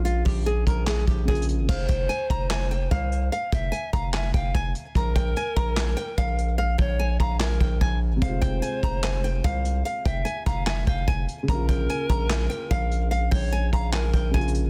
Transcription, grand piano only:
\new Staff \with { instrumentName = "Grand piano" } { \time 4/4 \key f \minor \tempo 4 = 147 <des bes f'>2. <des bes f'>4 | r1 | r1 | r1 |
r1 | <c aes f'>1~ | <c aes f'>1 | <des bes f'>1~ |
<des bes f'>2. <des bes f'>4 | }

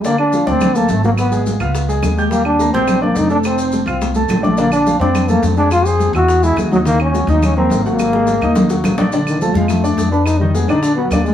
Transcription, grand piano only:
\new Staff \with { instrumentName = "Grand piano" } { \time 4/4 \key f \mixolydian \tempo 4 = 211 <d d' d''>4 <f f' f''>8 <d' d'' d'''>4 <a a' a''>4 <ges ges' ges''>8~ | <ges ges' ges''>8 <aes aes' aes''>4 <f' f'' f'''>4 <aes aes' aes''>4 <g' g'' g'''>8 | <g g' g''>4 <bes bes' bes''>8 <g' g'' g'''>4 <d' d'' d'''>4 <a a' a''>8~ | <a a' a''>8 <c' c'' c'''>4 <f' f'' f'''>4 <a a' a''>4 <d' d'' d'''>8 |
<d d' d''>4 <f f' f''>8 <d' d'' d'''>4 <a a' a''>4 <aes aes' aes''>8~ | <aes aes' aes''>8 <c' c'' c'''>4 <e' e'' e'''>4 <gis gis' gis''>4 <ees' ees'' ees'''>8 | <ees ees' ees''>4 <ges ges' ges''>8 <ees' ees'' ees'''>4 <bes bes' bes''>4 <ges ges' ges''>8~ | <ges ges' ges''>8 <aes aes' aes''>4 <ees' ees'' ees'''>4 <ges ges' ges''>4 <d' d'' d'''>8 |
<d d' d''>4 <a a' a''>8 <f f' f''>4 <d' d'' d'''>4 <ces' ces'' ces'''>8~ | <ces' ces'' ces'''>8 <ees ees' ees''>8 <aes aes' aes''>8 <d d' d''>4 <fis fis' fis''>8 <d' d'' d'''>4 | }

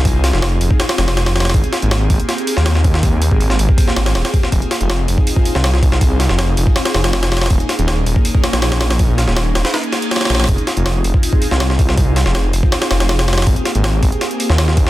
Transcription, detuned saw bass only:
\new Staff \with { instrumentName = "Detuned saw bass" } { \clef bass \time 4/4 \key f \minor \tempo 4 = 161 c,8. f,,8. f,,16 r8. f,,4. | aes,,16 r8 aes,,8. aes,,16 r4 ees,4~ ees,16~ | ees,8. aes,,8. aes,,16 r8. aes,,8 ees,,16 r8. | f,,16 r8 f,,8. f,,16 r4 c,4~ c,16~ |
c,8. f,,8. f,,16 r8. f,,4. | ees,,16 r8 ees,,8. ees,,16 r4 bes,,4~ bes,,16~ | bes,,8. ees,,8. ees,,16 r4. r16 bes,,8 | f,,16 r8 f,,8. f,,16 r4 c,4~ c,16~ |
c,8. f,,8. f,,16 r8. f,,4. | aes,,16 r8 aes,,8. aes,,16 r4 ees,4~ ees,16 | }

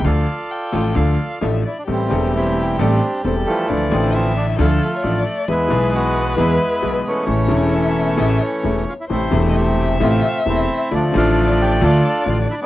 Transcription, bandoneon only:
<<
  \new Staff \with { instrumentName = "Bandoneon" } { \time 4/4 \key d \minor \tempo 4 = 133 d''2. r8 e'16 d'16 | c'4 e'4 d'4 c'8 a8~ | a8 c'8 c'8 d'8 f'4. r8 | e'4 fis'4 e'4. cis'8~ |
cis'2.~ cis'8 f'16 e'16 | e'4 g'8 g'8 f'4 e'4 | d'8 f'4 g'8 a'4 f'8 e'16 d'16 | }
  \new Staff \with { instrumentName = "Bandoneon" } { \time 4/4 \key d \minor <f' a'>2. r4 | <e g>4 <g c'>4 g4. <e f>8~ | <e f>4. r8 a2 | <gis b>4 b4 <gis b>4. <e a>8~ |
<e a>2.~ <e a>8 r8 | <a c'>2 <a c'>4 <a c'>4 | <f a>8 <a d'>4. <d' f'>4.~ <d' f'>16 <gis b>16 | }
>>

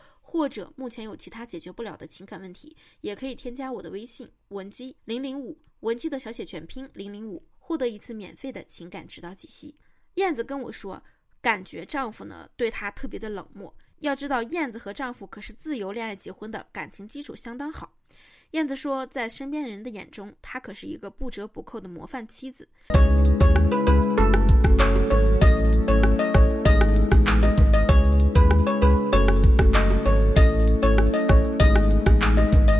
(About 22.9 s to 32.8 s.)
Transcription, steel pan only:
\new Staff \with { instrumentName = "Steel pan" } { \time 4/4 \key gis \phrygian \tempo 4 = 97 cis''8 r16 cis''16 r16 b'16 b'16 r16 a'8. r16 cis''16 r16 cis''16 r16 | dis''8 r16 cis''16 r16 dis''16 cis''16 r16 dis''8. r8 dis''16 r16 dis''16 | cis''8 r16 b'16 r16 cis''16 b'16 r16 cis''8. r16 dis''16 r16 cis''16 r16 | dis''8 r16 cis''16 r16 dis''16 cis''16 r16 dis''8. r8 dis''16 r16 dis''16 | }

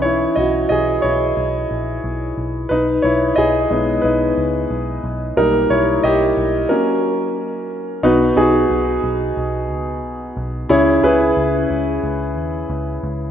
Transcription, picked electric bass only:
\new Staff \with { instrumentName = "Picked electric bass" } { \clef bass \time 4/4 \key b \major \tempo 4 = 90 b,,8 b,,8 b,,8 b,,8 b,,8 ais,,8 b,,8 b,,8 | b,,8 b,,8 b,,8 b,,8 b,,8 cis,8 b,,8 b,,8 | b,,8 b,,8 b,,8 b,,8 r2 | b,,8 b,,8 b,,8 b,,8 b,,8 cis,8 b,,8 b,,8 |
cis,8 cis,8 cis,8 cis,8 cis,8 dis,8 cis,8 cis,8 | }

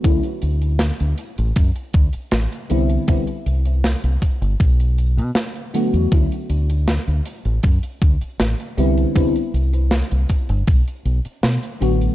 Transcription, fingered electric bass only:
\new Staff \with { instrumentName = "Fingered electric bass" } { \clef bass \time 4/4 \key d \major \tempo 4 = 79 d,16 r16 d,8 r16 d,16 r16 a,,16 fis,16 r16 d,16 r16 a,,16 r16 c,16 r16 | c,16 r16 c,8 r16 c,16 r16 g,,16 b,,8. b,16 r8. e,16 | d,16 r16 d,8 r16 d,16 r16 a,,16 fis,16 r16 d,16 r16 a,,16 r16 c,16 r16 | c,16 r16 c,8 r16 c,16 r16 g,,16 b,,16 r16 b,,16 r16 b,16 r16 a,,16 r16 | }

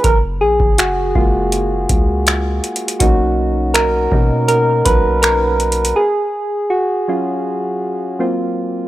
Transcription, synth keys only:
\new Staff \with { instrumentName = "Synth keys" } { \time 4/4 \key fis \major \tempo 4 = 81 << { ais'8 gis'8 fis'8 eis'2 r8 | fis'4 ais'4 ais'8 b'8 ais'4 | gis'4 fis'2 r4 | } \\ { r4. <gis ais eis'>8 r2 | <ais cis' dis'>8 r4 <ais cis' dis'>8 r2 | r4. <fis cis' eis'>4. <fis ais bis eis'>4 | } >> }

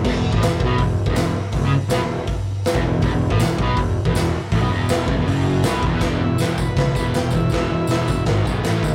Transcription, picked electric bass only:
\new Staff \with { instrumentName = "Picked electric bass" } { \clef bass \time 4/4 \key e \major \tempo 4 = 161 e,,16 e,,8 a,,16 e,,8 b,,8 e,,8 r16 e,,16 e,,8 r8 | e,,16 cis,16 r8 b,,16 e,,8 r4. e,,16 e,,8 | e,,16 e,,8 a,,16 e,,8 b,,8 e,,8 r16 e,,16 e,,8 r8 | a,,16 b,,16 e,,4 fis,,16 e,,16 fis,,4 b,,8 e,,16 e,16 |
e,,8 e,,8 e,,4 cis,8 e,,8 e,,8 e,,8 | e,,8 e,,8 e,,8 e,,8 gis,,8 b,,8 a,,8 dis,8 | }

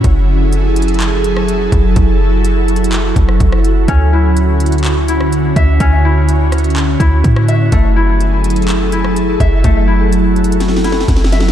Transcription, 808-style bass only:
\new Staff \with { instrumentName = "808-style bass" } { \clef bass \time 4/4 \key fis \minor \tempo 4 = 125 fis,,2.~ fis,,8 fis,,8 | fis,,2~ fis,,8 fis,,8 fis,,4 | d,2.~ d,8 d,8 | d,2~ d,8 d,8 a,4 |
fis,,2.~ fis,,8 fis,,8 | fis,,2. fis,,4 | }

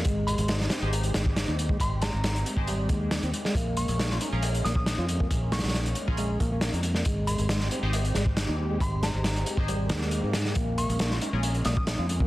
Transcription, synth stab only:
\new Staff \with { instrumentName = "Synth stab" } { \time 4/4 \key aes \major \tempo 4 = 137 r4. r16 <ees' g' aes' c''>16 r2 | r4. r16 <ees' g' aes' c''>16 r2 | r4. r16 <des' f' aes' bes'>16 r2 | r4. r16 <des' f' aes' bes'>16 r2 |
r4. r16 <ees' g' aes' c''>16 r2 | r4. r16 <ees' g' aes' c''>16 r2 | r4. r16 <des' f' aes' bes'>16 r2 | }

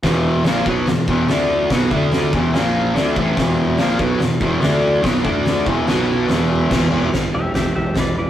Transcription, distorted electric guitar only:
\new Staff \with { instrumentName = "Distorted electric guitar" } { \clef bass \time 4/4 \key e \minor \tempo 4 = 144 <e, b, e>4 <ais, f ais>8 <b, fis b>8 <e, b,>8 <e, b, e>8 <d a d'>4 | <b, fis b>8 <d a d'>4 <e, b, e>8 <ais, eis ais>4 <d a d'>8 <a, e a>8 | <e, b, e>4 <ais, f ais>8 <b, fis b>8 <e, b,>8 <e, b, e>8 <d a d'>4 | <b, fis b>8 <d a d'>4 <e, b, e>8 <b, fis b>4 <e, b, e>4 |
<e, b, e>8 <e, b, e>8 r2. | }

